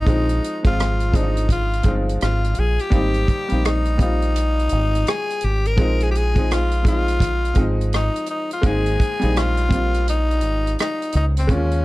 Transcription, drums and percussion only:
0.07 kick, closed hi-hat
0.29 closed hi-hat
0.44 closed hi-hat
0.64 kick, closed hi-hat
0.80 cross-stick, closed hi-hat
1.00 closed hi-hat
1.14 kick, closed hi-hat
1.37 closed hi-hat
1.49 kick, closed hi-hat
1.73 closed hi-hat
1.83 kick, closed hi-hat
2.09 closed hi-hat
2.21 cross-stick, closed hi-hat
2.44 closed hi-hat
2.55 closed hi-hat
2.79 closed hi-hat
2.92 kick, closed hi-hat
3.14 closed hi-hat
3.28 kick, closed hi-hat
3.49 closed hi-hat
3.65 cross-stick, closed hi-hat
3.85 closed hi-hat
3.99 kick, closed hi-hat
4.22 closed hi-hat
4.36 closed hi-hat
4.59 closed hi-hat
4.69 closed hi-hat
4.95 closed hi-hat
5.07 cross-stick, closed hi-hat
5.30 closed hi-hat
5.41 closed hi-hat
5.65 closed hi-hat
5.78 kick, closed hi-hat
6.00 closed hi-hat
6.15 closed hi-hat
6.36 kick, closed hi-hat
6.51 cross-stick, closed hi-hat
6.71 closed hi-hat
6.85 kick, cross-stick, closed hi-hat
7.08 closed hi-hat
7.20 kick, closed hi-hat
7.45 closed hi-hat
7.55 kick, closed hi-hat
7.81 closed hi-hat
7.93 cross-stick, closed hi-hat
8.16 closed hi-hat
8.26 closed hi-hat
8.51 closed hi-hat
8.63 kick, closed hi-hat
8.86 closed hi-hat
9.00 kick, closed hi-hat
9.22 closed hi-hat
9.36 cross-stick, closed hi-hat
9.57 closed hi-hat
9.71 kick, closed hi-hat
9.94 closed hi-hat
10.08 closed hi-hat
10.31 closed hi-hat
10.41 closed hi-hat
10.67 closed hi-hat
10.79 cross-stick, closed hi-hat
11.02 closed hi-hat
11.12 closed hi-hat
11.37 cross-stick, closed hi-hat
11.49 kick, closed hi-hat
11.71 closed hi-hat

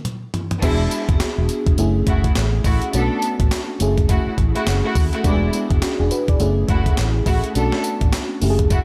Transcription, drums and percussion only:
0.05 closed hi-hat, mid tom
0.34 closed hi-hat, floor tom
0.51 closed hi-hat, floor tom
0.62 kick, closed hi-hat, crash, tambourine
0.91 closed hi-hat, tambourine
1.09 kick, closed hi-hat
1.20 snare, clap, closed hi-hat, tambourine
1.49 closed hi-hat, tambourine
1.67 kick, closed hi-hat
1.78 closed hi-hat, tambourine
2.07 kick, closed hi-hat
2.24 kick, closed hi-hat
2.35 snare, clap, closed hi-hat, tambourine
2.64 kick, open hi-hat, tambourine
2.82 closed hi-hat
2.93 closed hi-hat, tambourine
3.22 closed hi-hat, tambourine
3.40 kick, closed hi-hat
3.51 snare, clap, closed hi-hat, tambourine
3.80 closed hi-hat, tambourine
3.98 kick, closed hi-hat
4.09 kick, closed hi-hat, tambourine
4.38 kick, closed hi-hat
4.56 closed hi-hat
4.67 snare, clap, closed hi-hat, tambourine
4.95 kick, open hi-hat, tambourine
5.13 closed hi-hat
5.24 kick, closed hi-hat, tambourine
5.53 closed hi-hat, tambourine
5.70 kick, closed hi-hat
5.82 snare, clap, closed hi-hat, tambourine
6.11 closed hi-hat, tambourine
6.28 kick, closed hi-hat
6.40 closed hi-hat, tambourine
6.69 kick, closed hi-hat
6.86 kick, closed hi-hat
6.97 snare, clap, closed hi-hat, tambourine
7.26 kick, open hi-hat, tambourine
7.44 closed hi-hat
7.55 closed hi-hat, tambourine
7.72 snare
7.84 closed hi-hat, tambourine
8.01 kick, closed hi-hat
8.13 snare, clap, closed hi-hat, tambourine
8.42 open hi-hat, tambourine
8.59 kick, closed hi-hat
8.70 kick, closed hi-hat, tambourine

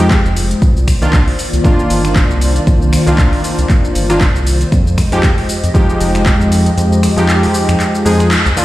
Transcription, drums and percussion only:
0.11 kick, clap, closed hi-hat, shaker
0.26 shaker
0.37 open hi-hat, shaker
0.51 closed hi-hat, shaker
0.62 kick, closed hi-hat, shaker
0.77 shaker
0.88 finger snap, kick, open hi-hat, shaker
1.02 closed hi-hat, shaker
1.13 kick, clap, closed hi-hat, shaker
1.28 open hi-hat
1.39 open hi-hat, shaker
1.53 closed hi-hat, shaker
1.65 kick, closed hi-hat, shaker
1.79 shaker
1.90 open hi-hat, shaker
2.05 finger snap, closed hi-hat, shaker
2.16 kick, clap, closed hi-hat, shaker
2.31 shaker
2.41 open hi-hat, shaker
2.56 closed hi-hat, shaker
2.67 kick, closed hi-hat, shaker
2.82 shaker
2.93 finger snap, open hi-hat, shaker
3.07 closed hi-hat, shaker
3.18 kick, clap, closed hi-hat, shaker
3.33 open hi-hat
3.44 open hi-hat, shaker
3.59 closed hi-hat, shaker
3.70 kick, clap, closed hi-hat, shaker
3.85 shaker
3.95 open hi-hat, shaker
4.10 finger snap, closed hi-hat, shaker
4.21 kick, clap, closed hi-hat, shaker
4.36 shaker
4.47 open hi-hat, shaker
4.61 closed hi-hat, shaker
4.72 kick, closed hi-hat, shaker
4.87 shaker
4.98 finger snap, kick, open hi-hat, shaker
5.12 closed hi-hat, shaker
5.23 kick, clap, closed hi-hat, shaker
5.38 open hi-hat
5.49 open hi-hat, shaker
5.64 closed hi-hat, shaker
5.75 kick, closed hi-hat, shaker
5.90 shaker
6.00 open hi-hat, shaker
6.15 finger snap, closed hi-hat, shaker
6.26 kick, clap, closed hi-hat, shaker
6.41 shaker
6.52 open hi-hat, shaker
6.66 closed hi-hat, shaker
6.78 closed hi-hat, shaker
6.92 shaker
7.03 finger snap, open hi-hat, shaker
7.18 closed hi-hat, shaker
7.29 clap, closed hi-hat, shaker
7.43 open hi-hat, shaker
7.54 open hi-hat, shaker
7.69 finger snap, closed hi-hat, shaker
7.80 clap, closed hi-hat, shaker
7.95 shaker
8.06 open hi-hat, shaker
8.20 finger snap, closed hi-hat, shaker
8.31 clap, closed hi-hat, shaker
8.46 shaker
8.57 open hi-hat, shaker

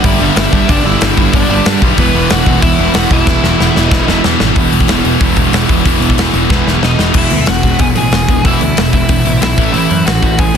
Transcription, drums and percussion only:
0.04 kick, open hi-hat
0.36 snare, open hi-hat
0.53 kick
0.69 kick, open hi-hat
1.01 snare, open hi-hat
1.17 kick
1.33 kick, open hi-hat
1.65 snare, open hi-hat
1.82 kick
1.98 kick, open hi-hat
2.30 snare, open hi-hat
2.46 kick
2.62 kick, open hi-hat
2.94 snare, open hi-hat
3.11 kick
3.27 kick, snare
3.44 snare
3.60 snare
3.76 snare
3.91 kick, snare
4.08 snare
4.24 snare
4.40 snare
4.56 kick, open hi-hat
4.73 open hi-hat
4.80 kick
4.88 snare, open hi-hat
5.05 open hi-hat
5.21 kick, open hi-hat
5.36 kick, open hi-hat
5.53 snare, open hi-hat
5.69 kick, open hi-hat
5.86 kick, open hi-hat
6.02 open hi-hat
6.10 kick
6.18 snare, open hi-hat
6.34 open hi-hat
6.50 kick, snare
6.67 snare
6.83 snare
6.99 snare
7.14 kick, crash
7.30 open hi-hat
7.46 snare, open hi-hat
7.63 kick, open hi-hat
7.79 kick, open hi-hat
7.96 open hi-hat
8.12 snare, open hi-hat
8.28 kick, open hi-hat
8.45 kick, open hi-hat
8.61 open hi-hat
8.77 snare, open hi-hat
8.93 kick, open hi-hat
9.09 kick, open hi-hat
9.26 open hi-hat
9.42 snare, open hi-hat
9.58 kick, open hi-hat
9.74 open hi-hat
9.91 open hi-hat
10.07 snare, open hi-hat
10.23 kick, open hi-hat
10.39 kick, open hi-hat

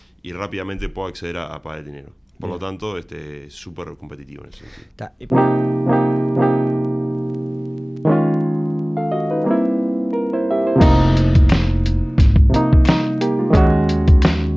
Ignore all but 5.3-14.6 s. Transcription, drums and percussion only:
10.81 kick, closed hi-hat, crash
11.17 closed hi-hat
11.35 kick, closed hi-hat
11.49 finger snap, snare, closed hi-hat
11.86 closed hi-hat
12.18 kick, snare, closed hi-hat
12.36 kick
12.54 closed hi-hat
12.73 kick
12.85 finger snap, snare, closed hi-hat
13.21 closed hi-hat
13.54 kick, closed hi-hat
13.89 closed hi-hat
14.08 kick, closed hi-hat
14.22 finger snap, snare, closed hi-hat

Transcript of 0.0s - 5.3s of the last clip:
y rápidamente puede acceder a, a pagar el dinero. Por lo tanto, este, es súper competitivo en ese sentido.